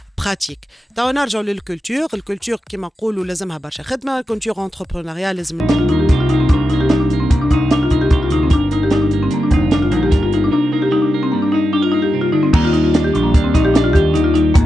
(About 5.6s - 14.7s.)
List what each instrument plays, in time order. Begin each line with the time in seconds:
Already playing: picked electric bass A#1, clean electric guitar G2 G3 A#3 D#4
5.69 marimba D4, clean electric guitar A#4, snare, closed hi-hat
5.79 marimba F4
5.89 picked electric bass D#2, clean electric guitar A#3, marimba D#4, closed hi-hat
5.99 marimba G4
6.09 picked electric bass C2, clean electric guitar C3 G4, kick, snare, closed hi-hat
6.20 marimba F4
6.29 marimba D#4, closed hi-hat
6.34 clean electric guitar A#3
6.40 marimba C4
6.49 picked electric bass C2, clean electric guitar C3, marimba D4, kick, closed hi-hat
6.54 clean electric guitar A#4
6.69 clean electric guitar A#3, marimba D#4, snare, closed hi-hat
6.81 marimba G4
6.89 clean electric guitar G3, marimba D#4, snare, closed hi-hat
7.00 marimba D4
7.10 clean electric guitar A#3, closed hi-hat
7.20 marimba C4
7.30 picked electric bass C2, clean electric guitar G2, marimba A#3, kick, closed hi-hat
7.41 marimba D4
7.51 picked electric bass C2, marimba D#4, clean electric guitar D#4, kick, closed hi-hat
7.71 marimba D4, clean electric guitar A#4, snare, closed hi-hat
7.83 marimba F4
7.90 picked electric bass C2, clean electric guitar A#3, marimba D#4, kick, closed hi-hat
8.01 marimba G4
8.10 picked electric bass C2, clean electric guitar C3 G4, kick, closed hi-hat
8.23 marimba F4
8.30 picked electric bass D2, clean electric guitar A#3, marimba D#4, closed hi-hat
8.43 marimba C4
8.50 picked electric bass G1, clean electric guitar G2 A#4, marimba D4, kick, closed hi-hat
8.71 clean electric guitar A#3, marimba D#4, closed hi-hat
8.83 marimba G4
8.91 clean electric guitar G3, marimba D#4, snare, closed hi-hat
9.02 marimba D4
9.11 clean electric guitar A#3, closed hi-hat
9.23 marimba C4
9.31 clean electric guitar D3, marimba A#3, closed hi-hat
9.43 marimba D4
9.51 picked electric bass F1, marimba D#4, clean electric guitar F4, kick, closed hi-hat
9.71 marimba D4, clean electric guitar A#4, snare, closed hi-hat
9.82 marimba F4
9.92 picked electric bass A#1, clean electric guitar A#3, marimba D#4, closed hi-hat
10.03 marimba G4
10.11 picked electric bass G1, clean electric guitar G2 A#4, kick, snare, closed hi-hat
10.23 marimba F4
10.33 clean electric guitar A#3, marimba D#4, closed hi-hat
10.44 marimba D4
10.51 clean electric guitar C3 A#4, marimba D4
10.72 clean electric guitar A#3, marimba D#4
10.82 marimba G4
10.91 clean electric guitar G3, marimba D#4
11.02 marimba D4
11.14 clean electric guitar A#3
11.23 marimba C4
11.32 clean electric guitar G2, marimba A#3
11.42 marimba D4
11.52 marimba D#4, clean electric guitar D#4
11.73 marimba D4, clean electric guitar G4
11.82 marimba F4, clean electric guitar A#4
11.92 clean electric guitar A#3, marimba D#4
12.02 marimba G4
12.13 clean electric guitar C3
12.21 marimba F4
12.32 clean electric guitar D3, marimba D#4
12.43 marimba C4
12.53 picked electric bass D#2, clean electric guitar D#3 G3 D4 D#4 G4, marimba A#3, kick, crash
12.65 marimba F4
12.73 clean electric guitar G3, marimba D#4, closed hi-hat
12.84 marimba F4
12.94 clean electric guitar D4, snare, closed hi-hat
13.04 marimba G4
13.14 picked electric bass A#1, marimba D4, clean electric guitar G4, closed hi-hat
13.23 marimba A#3
13.34 picked electric bass D#2, clean electric guitar D4, kick, closed hi-hat
13.44 marimba C4
13.54 picked electric bass A#1, marimba D#4, clean electric guitar D#4, kick, snare, closed hi-hat
13.65 marimba G4
13.74 marimba D4, clean electric guitar D4, snare, closed hi-hat
13.84 marimba F4
13.93 picked electric bass D#2, marimba G4, clean electric guitar G4, kick, closed hi-hat
14.14 clean electric guitar D#3, marimba D#4, closed hi-hat
14.24 marimba F4
14.34 clean electric guitar G3, marimba D#4, closed hi-hat
14.54 picked electric bass G#1, clean electric guitar G#2, marimba A#3, kick, closed hi-hat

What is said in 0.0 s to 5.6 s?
pratiques توا نرجعوا لل culture ال culture كيما نقولوا لازمها برشا خدمه ال culture entrepreneuriat لازم